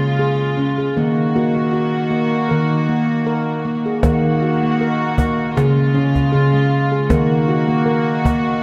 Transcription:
Already playing: C#3 G#3 C#4 F4
0.19 G#4
0.57 C#4
0.78 G#4
0.97 D#3 A#3 F#4
1.36 A#3 F#4
1.55 A#3
1.73 F#4
2.11 A#3
2.49 D#3 A#4
2.89 A#3
3.27 A#4
3.65 A#3
3.86 G#4
4.03 D#3 A#3 F#4, cajon bass, cajon slap
4.43 F#4
4.62 A#3, cajon slap
4.81 A#4
5.18 A#3, cajon bass
5.39 cajon slap
5.55 C#3 G#3 F4 G#4, cajon slap
5.94 C#3 C#4
6.15 cajon bass, cajon slap
6.32 C#3 G#4
6.53 G#3
6.72 cajon slap
6.92 G#4
7.10 D#3 A#3 F#4, cajon bass, cajon slap
7.49 F#4
7.68 A#3, cajon slap
7.86 A#4
8.25 A#3, cajon bass
8.46 cajon slap

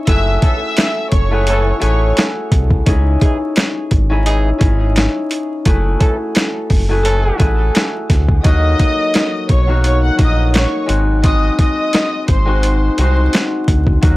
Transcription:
Already playing: C#4 D#4
0.07 F#1 A3 E4 F#4 G#4 E5 E6, kick, closed hi-hat
0.42 E3 C#4 A4 E5 E6, kick, closed hi-hat
0.77 finger snap, snare, closed hi-hat
1.11 F#1 C#5 C#6, kick, closed hi-hat
1.31 A3 E4 F#4 G#4
1.47 E3 C#4 A4, closed hi-hat
1.80 A1 A3 E4 F#4 G#4 C#5 C#6, closed hi-hat
2.17 finger snap, snare, closed hi-hat
2.52 C2, kick, closed hi-hat
2.70 kick
2.86 C#2 C#4 D#4 E4 G#4, kick, closed hi-hat
3.21 E3 D#4 G#4, kick, closed hi-hat
3.56 finger snap, snare, closed hi-hat
3.91 G#1, kick, closed hi-hat
4.09 C#4 D#4 E4 G#4
4.26 E3 D#4 G#4, closed hi-hat
4.58 G#1 C#4 D#4 E4 G#4, kick, closed hi-hat
4.96 finger snap, snare, closed hi-hat
5.31 closed hi-hat
5.65 F#1 A3 E4 F#4 G#4, kick, closed hi-hat
6.00 E3 C#4 A4, kick, closed hi-hat
6.35 finger snap, snare, closed hi-hat
6.70 F#1, kick, open hi-hat
6.89 A3 E4 F#4 G#4
7.04 E3 C#4 A4, closed hi-hat
7.38 A1 A3 E4 F#4 G#4, kick, closed hi-hat
7.75 finger snap, snare, closed hi-hat
8.10 D2, kick, snare, closed hi-hat
8.29 kick
8.43 D#2 F#3 A#3 D#4 F#4 D#5 D#6, kick, closed hi-hat
8.79 kick, closed hi-hat
9.14 snare, closed hi-hat
9.49 B1 C#5 C#6, kick, closed hi-hat
9.67 F#3 A#3 D#4 F#4
9.84 C#5 C#6, closed hi-hat
10.03 F#5 F#6
10.17 A#1 F#3 A#3 D#4 F#4 D#5 D#6, kick, closed hi-hat
10.54 C#5 C#6, snare, closed hi-hat
10.86 G#1 G#3 C4 D#4 F#4, closed hi-hat
11.22 G#3 C4 D#4 F#4 D#5 D#6, kick, closed hi-hat
11.59 D#5 D#6, kick, closed hi-hat
11.93 snare, closed hi-hat
12.28 G#1 C5 C6, kick, closed hi-hat
12.45 G#3 C4 D#4 F#4
12.63 closed hi-hat
12.98 C2 G#3 C4 D#4 F#4 C5 C6, closed hi-hat
13.33 snare, closed hi-hat
13.68 D2, kick, closed hi-hat
13.87 kick
14.01 D#2 F#3 A#3 D#4 F#4, kick, closed hi-hat

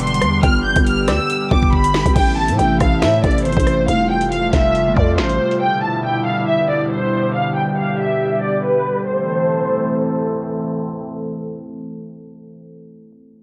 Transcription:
Already playing: E1 D3 E3 G3 B3 F5
0.00 C6, closed hi-hat
0.07 closed hi-hat
0.14 closed hi-hat
0.21 E2, cross-stick, closed hi-hat
0.43 G1 G4 G5 F6, kick, closed hi-hat
0.65 G6
0.76 G1, kick, closed hi-hat
0.86 F6, closed hi-hat
1.08 D2 D5 E6, cross-stick, snare, closed hi-hat
1.30 closed hi-hat
1.51 G1 D6, kick
1.62 kick
1.73 B5, kick
1.84 closed hi-hat
1.94 snare
2.06 G1, kick, closed hi-hat
2.16 A1 C3 E3 A3 E4 G5, kick, closed hi-hat, crash
2.38 A5
2.48 A2, closed hi-hat
2.59 A1 G5, closed hi-hat
2.80 A1 F5, kick, cross-stick, closed hi-hat
3.01 A2 E5, finger snap, snare
3.24 A1 D5, kick, closed hi-hat
3.31 closed hi-hat
3.38 closed hi-hat
3.45 G1 C5, closed hi-hat
3.52 closed hi-hat
3.57 A1, kick, closed hi-hat
3.67 cross-stick, closed hi-hat
3.88 F1 G3 A3 F4 F5, closed hi-hat
4.10 G5
4.21 closed hi-hat
4.32 F5, closed hi-hat
4.53 F1 E5, kick, snare, closed hi-hat
4.75 closed hi-hat
4.86 G1
4.96 F2 D5, kick
5.18 A1 C5, finger snap, snare
5.29 closed hi-hat
5.51 closed hi-hat
5.61 B2 D3 E4 G5
5.83 A5
6.04 G5
6.25 F5
6.47 E5
6.69 D5
6.91 C5
7.34 G4 F5
7.55 G5
7.77 F5
7.98 E5
8.42 D5
8.64 B4
9.06 E3 A3 C4 A4 C5

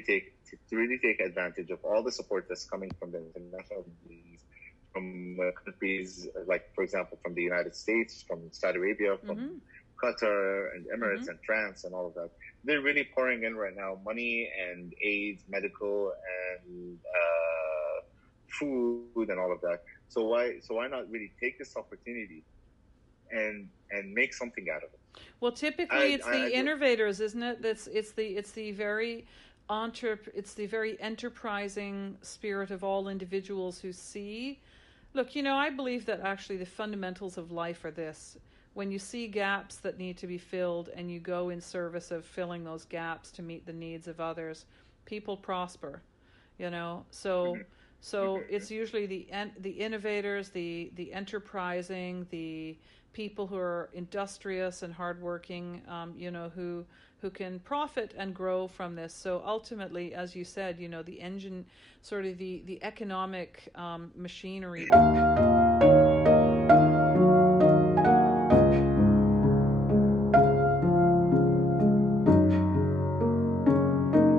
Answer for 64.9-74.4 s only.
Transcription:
64.92 D#2 F5
65.37 A#2 D#5
65.81 D#3 C#5
66.25 A#3 D#5
66.69 D#3 F5
67.15 F#3
67.60 D#3 D#5
67.97 G#5
68.05 A#3 F#5
68.50 C#2 D#5
68.97 G#2
69.43 C#3
69.89 G#3
70.34 C#3 F5
70.82 F3
71.32 C#3
71.79 G#3
72.26 F#2 D#4
72.74 C#3
73.20 A#3
73.66 C#3 C#4
74.13 A#3 D#4

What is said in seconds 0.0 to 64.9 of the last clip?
take to, to really take advantage of all the support that's coming from the international communities, from uh, countries like, for example, from the United States, from Saudi Arabia, from hmm Qatar and Emirates mm-hmm. and France and all of that. They're really pouring in right now money and aid, medical and uh, food and all of that. So why so why not really take this opportunity and and make something out of it? Well, typically I, it's the I, I innovators, isn't it? That's it's the it's the very entrep- it's the very enterprising spirit of all individuals who see. Look, you know, I believe that actually the fundamentals of life are this when you see gaps that need to be filled and you go in service of filling those gaps to meet the needs of others, people prosper. You know, so mm-hmm. So it's usually the the innovators, the the enterprising, the people who are industrious and hardworking, um, you know, who who can profit and grow from this. So ultimately, as you said, you know, the engine, sort of the the economic um, machinery